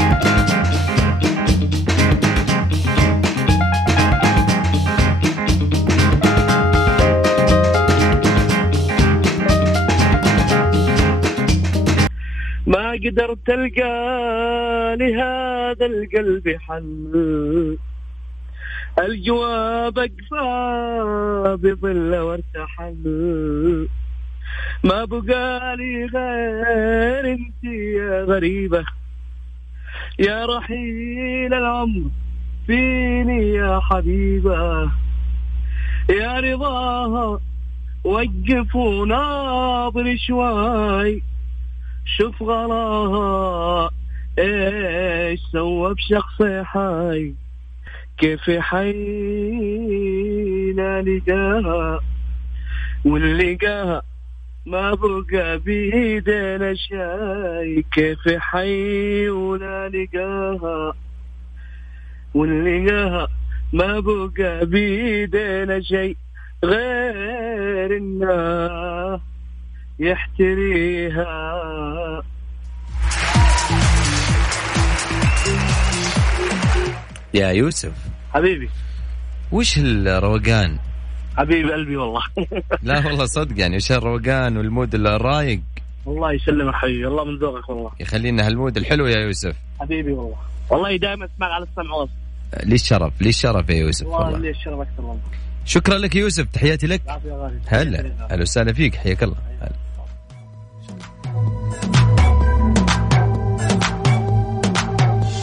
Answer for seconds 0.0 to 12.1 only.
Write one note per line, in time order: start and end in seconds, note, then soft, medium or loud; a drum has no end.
0.00 0.11 D#3 medium
0.00 0.12 D#3 medium
0.00 0.94 G3 soft
0.00 0.12 G#3 medium
0.00 0.95 G#3 soft
0.00 0.12 C4 medium
0.00 0.95 D#4 medium
0.00 0.11 G4 medium
0.00 0.11 G#5 medium
0.11 0.22 F5 medium
0.11 muted clean electric guitar stroke soft
0.11 kick medium
0.11 low conga medium
0.21 0.46 G#2 medium
0.21 0.39 D#3 medium
0.21 0.29 F3 medium
0.21 0.23 E5 medium
0.21 closed hi-hat medium
0.21 high conga loud
0.21 shekere soft
0.25 0.39 G#3 medium
0.25 0.39 C4 medium
0.25 0.40 G4 medium
0.25 1.21 F5 medium
0.25 snare medium
0.36 0.50 D#3 medium
0.36 kick medium
0.36 closed hi-hat medium
0.36 claves medium
0.47 0.62 D#3 medium
0.47 0.62 G#3 medium
0.47 0.62 C4 medium
0.47 0.63 G4 medium
0.47 closed hi-hat medium
0.47 high conga medium
0.47 shekere medium
0.62 0.85 F2 medium
0.62 muted clean electric guitar stroke soft
0.62 snare soft
0.72 0.86 D3 medium
0.72 muted clean electric guitar stroke soft
0.72 snare soft
0.72 open hi-hat medium
0.72 shekere soft
0.87 0.97 G#3 medium
0.87 0.97 C4 medium
0.87 0.98 G4 medium
0.87 claves medium
0.97 1.22 F2 loud
0.97 1.11 C3 medium
0.97 1.11 D#3 medium
0.97 1.11 G#3 loud
0.97 1.11 C4 medium
0.97 1.11 G4 medium
0.97 kick medium
0.97 closed hi-hat medium
0.97 low conga medium
0.97 shekere medium
1.12 muted clean electric guitar stroke medium
1.22 1.36 D#3 medium
1.22 1.57 G3 medium
1.22 1.57 G#3 medium
1.22 1.58 D#4 medium
1.22 muted clean electric guitar stroke soft
1.22 snare medium
1.22 closed hi-hat soft
1.22 high conga loud
1.22 claves medium
1.22 shekere soft
1.36 1.48 G#3 medium
1.36 1.48 C4 medium
1.36 1.48 G4 medium
1.36 muted fingered electric bass stroke soft
1.47 1.85 F2 loud
1.47 1.55 D#3 medium
1.47 muted clean electric guitar stroke soft
1.47 kick medium
1.47 closed hi-hat medium
1.47 high conga medium
1.47 claves medium
1.47 shekere medium
1.62 1.68 D3 medium
1.72 1.86 D#3 medium
1.72 muted clean electric guitar stroke soft
1.72 closed hi-hat medium
1.72 shekere soft
1.87 2.11 F2 medium
1.87 muted clean electric guitar stroke soft
1.87 snare medium
1.97 2.05 C3 medium
1.97 2.11 D#3 medium
1.97 2.21 G3 medium
1.97 2.12 G#3 medium
1.97 2.21 G#3 soft
1.97 2.11 C4 loud
1.97 2.21 D#4 medium
1.97 2.10 G4 medium
1.97 closed hi-hat medium
1.97 claves medium
1.97 shekere medium
2.11 2.18 D3 medium
2.11 muted clean electric guitar stroke medium
2.11 kick medium
2.11 low conga medium
2.22 2.47 G#2 medium
2.22 2.30 D#3 medium
2.22 2.39 D#3 medium
2.22 2.39 G#3 medium
2.22 2.39 C4 medium
2.22 2.40 G4 medium
2.22 snare medium
2.22 closed hi-hat medium
2.22 high conga loud
2.22 shekere soft
2.36 2.43 D3 medium
2.36 kick medium
2.36 snare soft
2.36 closed hi-hat medium
2.36 claves medium
2.47 2.62 C3 medium
2.47 2.61 D#3 medium
2.47 2.61 G#3 medium
2.47 2.61 C4 medium
2.47 2.60 G4 medium
2.47 closed hi-hat medium
2.47 high conga medium
2.47 shekere medium
2.62 2.86 F2 medium
2.62 muted clean electric guitar stroke soft
2.71 2.79 D#3 medium
2.71 muted clean electric guitar stroke soft
2.71 open hi-hat medium
2.71 shekere soft
2.85 2.92 C3 medium
2.85 2.96 G#3 medium
2.85 2.97 C4 medium
2.85 2.96 G4 medium
2.85 claves medium
2.97 3.22 F2 loud
2.97 3.11 D3 medium
2.97 3.11 D#3 medium
2.97 3.32 G3 medium
2.97 3.11 G#3 loud
2.97 3.32 G#3 soft
2.97 3.10 C4 loud
2.97 3.32 D#4 medium
2.97 3.10 G4 loud
2.97 kick medium
2.97 closed hi-hat medium
2.97 low conga medium
2.97 shekere medium
3.11 muted clean electric guitar stroke medium
3.23 muted clean electric guitar stroke soft
3.23 snare medium
3.23 closed hi-hat soft
3.23 high conga loud
3.23 claves medium
3.23 shekere soft
3.36 3.42 C3 medium
3.36 3.47 G#3 soft
3.36 3.47 C4 soft
3.36 3.48 G4 medium
3.36 muted fingered electric bass stroke soft
3.36 closed hi-hat soft
3.48 3.85 F2 loud
3.48 3.62 D#3 medium
3.48 3.61 G#5 medium
3.48 muted clean electric guitar stroke soft
3.48 kick medium
3.48 closed hi-hat medium
3.48 high conga medium
3.48 claves medium
3.48 shekere medium
3.61 3.72 F5 loud
3.61 high conga medium
3.72 3.85 G#5 medium
3.72 muted clean electric guitar stroke soft
3.72 closed hi-hat medium
3.72 shekere soft
3.86 4.11 F2 medium
3.86 3.97 F5 medium
3.86 muted clean electric guitar stroke soft
3.86 snare medium
3.86 closed hi-hat medium
3.86 low conga medium
3.97 4.11 D#3 medium
3.97 4.12 D#3 medium
3.97 4.11 G#3 medium
3.97 4.11 C4 medium
3.97 4.10 G4 medium
3.97 4.10 G#5 loud
3.97 closed hi-hat medium
3.97 claves medium
3.97 shekere medium
4.11 4.23 F5 loud
4.11 muted clean electric guitar stroke soft
4.11 kick medium
4.11 low conga medium
4.20 4.38 D#3 medium
4.20 4.30 F3 medium
4.20 4.39 G#3 medium
4.20 4.39 C4 medium
4.20 4.39 G4 medium
4.20 4.23 G5 medium
4.20 closed hi-hat medium
4.20 high conga loud
4.24 4.48 G#2 medium
4.24 5.21 G#5 loud
4.24 snare medium
4.24 shekere soft
4.36 4.50 D#3 medium
4.36 kick medium
4.36 closed hi-hat medium
4.36 high conga medium
4.36 claves medium
4.47 4.61 D#3 medium
4.47 4.61 G#3 medium
4.47 4.61 C4 medium
4.47 4.61 G4 medium
4.47 closed hi-hat medium
4.47 high conga medium
4.47 shekere medium
4.62 4.86 F2 medium
4.62 muted clean electric guitar stroke soft
4.62 snare soft
4.73 4.87 D3 medium
4.73 muted clean electric guitar stroke soft
4.73 open hi-hat medium
4.73 high conga medium
4.73 shekere soft
4.86 4.97 G#3 medium
4.86 4.97 C4 medium
4.86 4.97 G4 medium
4.86 claves medium
4.98 5.22 F2 loud
4.98 5.12 C3 medium
4.98 5.11 D#3 loud
4.98 5.12 G#3 medium
4.98 5.11 C4 medium
4.98 5.11 G4 loud
4.98 kick medium
4.98 closed hi-hat medium
4.98 low conga medium
4.98 shekere medium
5.12 muted clean electric guitar stroke soft
5.23 5.37 D#3 medium
5.23 muted clean electric guitar stroke soft
5.23 snare medium
5.23 closed hi-hat medium
5.23 high conga loud
5.23 claves medium
5.23 shekere soft
5.37 5.48 G#3 medium
5.37 5.48 C4 medium
5.37 muted clean electric guitar stroke medium
5.37 muted fingered electric bass stroke soft
5.47 5.85 F2 medium
5.47 5.55 D#3 medium
5.47 muted clean electric guitar stroke soft
5.47 kick medium
5.47 closed hi-hat medium
5.47 high conga medium
5.47 claves medium
5.47 shekere medium
5.61 5.68 D3 medium
5.61 high conga medium
5.72 5.86 D#3 medium
5.72 6.07 G3 soft
5.72 6.08 G#3 medium
5.72 6.08 D#4 medium
5.72 muted clean electric guitar stroke soft
5.72 closed hi-hat medium
5.72 shekere soft
5.87 6.11 F2 medium
5.87 muted clean electric guitar stroke soft
5.87 snare medium
5.87 low conga medium
5.98 6.05 C3 medium
5.98 6.12 D#3 medium
5.98 6.11 G#3 medium
5.98 6.11 C4 loud
5.98 6.10 G4 loud
5.98 closed hi-hat medium
5.98 claves medium
5.98 shekere medium
6.12 6.18 D3 medium
6.12 muted clean electric guitar stroke soft
6.12 kick medium
6.12 low conga medium
6.21 6.48 G#2 medium
6.21 6.39 D#3 medium
6.21 6.31 D#3 medium
6.21 6.39 G#3 medium
6.21 6.40 G4 medium
6.21 6.47 G#4 medium
6.21 6.24 E5 medium
6.21 muted clean electric guitar stroke medium
6.21 snare medium
6.21 closed hi-hat medium
6.21 high conga loud
6.21 shekere soft
6.26 6.48 F5 loud
6.37 6.43 D3 medium
6.37 kick medium
6.37 snare soft
6.37 closed hi-hat medium
6.37 claves medium
6.47 6.63 C3 medium
6.47 6.61 D#3 medium
6.47 6.71 G3 soft
6.47 6.61 G#3 medium
6.47 6.71 G#3 soft
6.47 6.61 C4 medium
6.47 6.71 D#4 soft
6.47 6.60 G4 medium
6.47 6.72 G#4 medium
6.47 6.73 F5 medium
6.47 closed hi-hat medium
6.47 high conga medium
6.47 shekere medium
6.61 6.86 F2 medium
6.61 muted clean electric guitar stroke soft
6.73 6.81 D#3 medium
6.73 6.98 G#4 medium
6.73 6.99 F5 medium
6.73 muted clean electric guitar stroke soft
6.73 kick medium
6.73 open hi-hat medium
6.73 shekere soft
6.87 6.94 C3 medium
6.87 6.99 G#3 soft
6.87 6.99 C4 medium
6.87 6.99 G4 medium
6.87 kick medium
6.87 claves medium
6.98 7.23 F2 loud
6.98 7.12 D3 medium
6.98 7.13 D#3 medium
6.98 8.95 G#3 medium
6.98 7.13 G#3 medium
6.98 7.13 C4 medium
6.98 8.95 D#4 medium
6.98 8.95 G4 soft
6.98 7.12 G4 medium
6.98 7.22 C5 medium
6.98 7.23 D#5 medium
6.98 kick medium
6.98 closed hi-hat medium
6.98 low conga medium
6.98 shekere medium
7.24 7.47 C5 medium
7.24 7.48 D#5 medium
7.24 muted clean electric guitar stroke soft
7.24 snare medium
7.24 closed hi-hat medium
7.24 high conga medium
7.24 claves medium
7.24 shekere soft
7.37 7.44 C3 medium
7.37 7.49 G#3 medium
7.37 7.49 C4 medium
7.37 7.49 G4 medium
7.37 muted fingered electric bass stroke soft
7.37 closed hi-hat soft
7.37 high conga medium
7.48 7.85 F2 medium
7.48 7.64 D#3 medium
7.48 7.73 C5 medium
7.48 7.74 D#5 loud
7.48 muted clean electric guitar stroke soft
7.48 kick medium
7.48 closed hi-hat medium
7.48 high conga medium
7.48 claves medium
7.48 shekere medium
7.63 snare soft
7.74 9.20 G#4 medium
7.74 9.20 F5 loud
7.74 muted clean electric guitar stroke soft
7.74 closed hi-hat medium
7.74 shekere soft
7.87 8.11 F2 medium
7.87 muted clean electric guitar stroke soft
7.87 snare medium
7.87 closed hi-hat medium
7.87 low conga medium
7.97 8.12 D#3 medium
7.97 8.13 D#3 medium
7.97 8.13 G#3 medium
7.97 8.13 C4 medium
7.97 8.12 G4 medium
7.97 snare soft
7.97 closed hi-hat medium
7.97 claves medium
7.97 shekere medium
8.12 muted clean electric guitar stroke soft
8.12 kick medium
8.12 low conga medium
8.23 8.47 G#2 medium
8.23 8.40 D#3 medium
8.23 8.31 F3 medium
8.23 8.40 G#3 medium
8.23 8.40 C4 medium
8.23 8.41 G4 medium
8.23 snare medium
8.23 closed hi-hat soft
8.23 high conga loud
8.23 shekere soft
8.36 8.50 D#3 medium
8.36 kick medium
8.36 snare soft
8.36 closed hi-hat medium
8.36 claves medium
8.49 8.63 D#3 medium
8.49 8.63 G#3 medium
8.49 8.63 C4 medium
8.49 8.63 G4 medium
8.49 closed hi-hat medium
8.49 high conga medium
8.49 shekere medium
8.63 8.86 F2 loud
8.63 muted clean electric guitar stroke medium
8.73 8.87 D3 medium
8.73 muted clean electric guitar stroke medium
8.73 open hi-hat medium
8.73 shekere soft
8.89 8.99 G#3 medium
8.89 9.00 C4 medium
8.89 9.00 G4 medium
8.89 claves medium
8.98 9.22 F2 loud
8.98 9.12 C3 medium
8.98 9.13 D#3 medium
8.98 10.95 G#3 medium
8.98 9.13 G#3 medium
8.98 10.95 D#4 medium
8.98 10.94 G4 medium
8.98 9.13 G4 loud
8.98 muted clean electric guitar stroke loud
8.98 kick loud
8.98 closed hi-hat medium
8.98 low conga medium
8.98 shekere medium
9.14 muted clean electric guitar stroke soft
9.24 9.38 D#3 medium
9.24 muted clean electric guitar stroke soft
9.24 snare medium
9.24 closed hi-hat medium
9.24 high conga medium
9.24 claves medium
9.24 shekere soft
9.37 9.50 C4 medium
9.37 9.50 G4 medium
9.37 muted fingered electric bass stroke soft
9.37 high conga medium
9.41 9.50 G#3 soft
9.46 9.85 F2 loud
9.46 9.57 D#3 medium
9.46 9.49 D5 medium
9.46 kick medium
9.46 high conga medium
9.46 shekere medium
9.50 9.74 D#5 loud
9.50 muted clean electric guitar stroke soft
9.50 closed hi-hat medium
9.50 claves medium
9.62 9.69 D3 medium
9.62 snare soft
9.62 high conga medium
9.74 9.87 F5 loud
9.74 muted clean electric guitar stroke soft
9.74 closed hi-hat medium
9.74 shekere soft
9.88 10.12 F2 medium
9.88 10.12 G#5 medium
9.88 muted clean electric guitar stroke soft
9.88 snare medium
9.98 10.06 C3 medium
9.98 10.13 D#3 medium
9.98 10.13 G#3 medium
9.98 10.12 C4 medium
9.98 10.12 G4 medium
9.98 snare soft
9.98 closed hi-hat medium
9.98 claves medium
9.98 shekere medium
10.12 10.19 D3 medium
10.12 10.37 F5 medium
10.12 muted clean electric guitar stroke soft
10.12 kick medium
10.12 low conga medium
10.23 10.49 G#2 medium
10.23 10.32 D#3 medium
10.23 10.40 D#3 medium
10.23 10.40 G#3 medium
10.23 10.41 C4 medium
10.23 10.41 G4 medium
10.23 snare medium
10.23 closed hi-hat medium
10.23 high conga loud
10.23 shekere soft
10.36 10.44 D3 medium
10.36 10.49 G#5 medium
10.36 kick medium
10.36 snare soft
10.36 closed hi-hat medium
10.36 high conga medium
10.36 claves medium
10.48 10.63 C3 medium
10.48 10.63 D#3 medium
10.48 10.63 G#3 medium
10.48 10.62 C4 medium
10.48 10.62 G4 medium
10.48 11.46 G#4 medium
10.48 closed hi-hat medium
10.48 high conga medium
10.48 shekere medium
10.52 11.47 F5 medium
10.63 10.87 F2 loud
10.63 muted clean electric guitar stroke soft
10.72 10.81 D#3 medium
10.72 muted clean electric guitar stroke soft
10.72 open hi-hat medium
10.72 high conga medium
10.72 shekere soft
10.87 10.94 C3 medium
10.87 10.98 G#3 medium
10.87 10.98 C4 medium
10.87 10.98 G4 medium
10.87 claves medium
10.97 11.23 F2 loud
10.97 11.13 D3 loud
10.97 11.12 D#3 medium
10.97 11.12 G#3 medium
10.97 11.12 C4 loud
10.97 11.11 G4 medium
10.97 kick medium
10.97 snare soft
10.97 closed hi-hat medium
10.97 low conga medium
10.97 shekere medium
11.12 muted clean electric guitar stroke soft
11.23 muted clean electric guitar stroke medium
11.23 snare medium
11.23 closed hi-hat soft
11.23 high conga medium
11.23 claves medium
11.23 shekere soft
11.37 11.44 C3 medium
11.37 11.47 G#3 medium
11.37 11.47 C4 medium
11.37 muted fingered electric bass stroke soft
11.37 closed hi-hat soft
11.48 11.85 F2 loud
11.48 11.62 D#3 medium
11.48 muted clean electric guitar stroke soft
11.48 kick medium
11.48 closed hi-hat medium
11.48 high conga medium
11.48 claves medium
11.48 shekere medium
11.63 snare soft
11.73 12.07 G3 medium
11.73 12.07 G#3 medium
11.73 12.07 D#4 medium
11.73 muted clean electric guitar stroke soft
11.73 closed hi-hat medium
11.73 shekere soft
11.86 12.07 F2 medium
11.86 muted clean electric guitar stroke medium
11.86 snare medium
11.86 closed hi-hat medium
11.86 low conga medium
11.97 12.07 D#3 medium
11.97 12.07 G#3 medium
11.97 12.07 C4 medium
11.97 12.07 G4 medium
11.97 closed hi-hat medium
11.97 claves medium
11.97 shekere medium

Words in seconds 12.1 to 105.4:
ما قدرت القى لهذا القلب حل. الجواب أقفى بظل وارتحل. ما بقى لي غير أنت يا غريبة. يا رحيل العمر فيني يا حبيبة. يا رضاها وقف وناظر شوي شوف غلاها إيش سوى بشخصي حي؟ كيف حينا لقاها؟ واللي لقاها ما بقى بيدنا شاي. كيف حي ولا لقاها؟ واللي لقاها ما بقى بيدنا شيء غير انه يحتريها. يا يوسف. حبيبي. وش الروقان؟ حبيب قلبي والله. لا والله صدق يعني وش الروقان وال mood الرايق الله يسلمك حبيبي الله من ذوقك والله. يخلينا هال mood الحلو يا يوسف. حبيبي والله. والله دائما اسمعك على السمع والله لي الشرف لي الشرف يا يوسف؟ والله لي الشرف أكثر والله. شكرا لك يوسف تحياتي لك. هلا. هلا وسهلا فيك حياك الله. هلا.